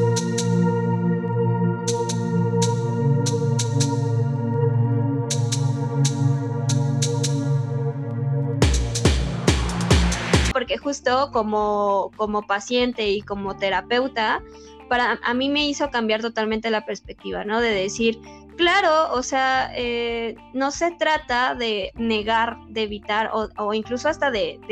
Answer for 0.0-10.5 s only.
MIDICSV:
0, 0, Header, 1, 5, 480
1, 0, Start_track
1, 0, Key_signature, -5, "minor"
1, 0, Tempo, 428571
1, 56, Time_signature, 4, 2, 24, 8
1, 11776, End_track
2, 0, Start_track
2, 0, Title_t, "Synth texture"
2, 0, Program_c, 0, 99
2, 0, Note_on_c, 0, 70, 81
2, 9666, Note_off_c, 0, 70, 0
2, 11776, End_track
3, 0, Start_track
3, 0, Title_t, "Ambient pad"
3, 0, Program_c, 1, 92
3, 0, Note_on_c, 1, 46, 69
3, 0, Note_on_c, 1, 53, 70
3, 1980, Note_on_c, 1, 49, 69
3, 2000, Note_off_c, 1, 53, 0
3, 9645, Note_off_c, 1, 46, 0
3, 9657, Note_on_c, 1, 53, 73
3, 9658, Note_on_c, 1, 46, 71
3, 9684, Note_off_c, 1, 49, 0
3, 11776, Note_off_c, 1, 46, 0
3, 11776, Note_off_c, 1, 53, 0
3, 11776, End_track
4, 0, Start_track
4, 0, Title_t, "Riser"
4, 0, Program_c, 2, 103
4, 9656, Note_on_c, 2, 60, 74
4, 11776, Note_off_c, 2, 60, 0
4, 11776, End_track
5, 0, Start_track
5, 0, Title_t, "Drums"
5, 187, Note_on_c, 9, 82, 47
5, 299, Note_off_c, 9, 82, 0
5, 428, Note_on_c, 9, 82, 45
5, 540, Note_off_c, 9, 82, 0
5, 2105, Note_on_c, 9, 82, 48
5, 2217, Note_off_c, 9, 82, 0
5, 2345, Note_on_c, 9, 82, 47
5, 2457, Note_off_c, 9, 82, 0
5, 2937, Note_on_c, 9, 82, 47
5, 3049, Note_off_c, 9, 82, 0
5, 3656, Note_on_c, 9, 82, 47
5, 3768, Note_off_c, 9, 82, 0
5, 4024, Note_on_c, 9, 82, 49
5, 4136, Note_off_c, 9, 82, 0
5, 4263, Note_on_c, 9, 82, 50
5, 4375, Note_off_c, 9, 82, 0
5, 5944, Note_on_c, 9, 82, 51
5, 6056, Note_off_c, 9, 82, 0
5, 6185, Note_on_c, 9, 82, 51
5, 6297, Note_off_c, 9, 82, 0
5, 6777, Note_on_c, 9, 82, 51
5, 6889, Note_off_c, 9, 82, 0
5, 7497, Note_on_c, 9, 82, 51
5, 7609, Note_off_c, 9, 82, 0
5, 7866, Note_on_c, 9, 82, 50
5, 7978, Note_off_c, 9, 82, 0
5, 8108, Note_on_c, 9, 82, 52
5, 8220, Note_off_c, 9, 82, 0
5, 9655, Note_on_c, 9, 38, 45
5, 9655, Note_on_c, 9, 42, 78
5, 9657, Note_on_c, 9, 36, 93
5, 9767, Note_off_c, 9, 38, 0
5, 9767, Note_off_c, 9, 42, 0
5, 9769, Note_off_c, 9, 36, 0
5, 9786, Note_on_c, 9, 82, 50
5, 9898, Note_off_c, 9, 82, 0
5, 10026, Note_on_c, 9, 42, 53
5, 10026, Note_on_c, 9, 82, 49
5, 10137, Note_off_c, 9, 42, 0
5, 10137, Note_on_c, 9, 36, 88
5, 10137, Note_on_c, 9, 38, 49
5, 10137, Note_on_c, 9, 42, 80
5, 10138, Note_off_c, 9, 82, 0
5, 10249, Note_off_c, 9, 36, 0
5, 10249, Note_off_c, 9, 38, 0
5, 10249, Note_off_c, 9, 42, 0
5, 10616, Note_on_c, 9, 36, 89
5, 10616, Note_on_c, 9, 38, 52
5, 10616, Note_on_c, 9, 42, 80
5, 10616, Note_on_c, 9, 82, 50
5, 10728, Note_off_c, 9, 36, 0
5, 10728, Note_off_c, 9, 38, 0
5, 10728, Note_off_c, 9, 42, 0
5, 10728, Note_off_c, 9, 82, 0
5, 10856, Note_on_c, 9, 42, 52
5, 10968, Note_off_c, 9, 42, 0
5, 10984, Note_on_c, 9, 42, 51
5, 11094, Note_off_c, 9, 42, 0
5, 11094, Note_on_c, 9, 38, 51
5, 11094, Note_on_c, 9, 42, 76
5, 11097, Note_on_c, 9, 36, 94
5, 11206, Note_off_c, 9, 38, 0
5, 11206, Note_off_c, 9, 42, 0
5, 11209, Note_off_c, 9, 36, 0
5, 11334, Note_on_c, 9, 42, 53
5, 11334, Note_on_c, 9, 82, 50
5, 11446, Note_off_c, 9, 42, 0
5, 11446, Note_off_c, 9, 82, 0
5, 11574, Note_on_c, 9, 38, 57
5, 11574, Note_on_c, 9, 42, 79
5, 11577, Note_on_c, 9, 36, 95
5, 11686, Note_off_c, 9, 38, 0
5, 11686, Note_off_c, 9, 42, 0
5, 11689, Note_off_c, 9, 36, 0
5, 11704, Note_on_c, 9, 82, 50
5, 11776, Note_off_c, 9, 82, 0
5, 11776, End_track
0, 0, End_of_file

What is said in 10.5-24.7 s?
Porque justo como, como paciente y como terapeuta, para a mí me hizo cambiar totalmente la perspectiva, ¿no? De decir, claro, o sea, eh, no se trata de negar, de evitar o, incluso hasta de,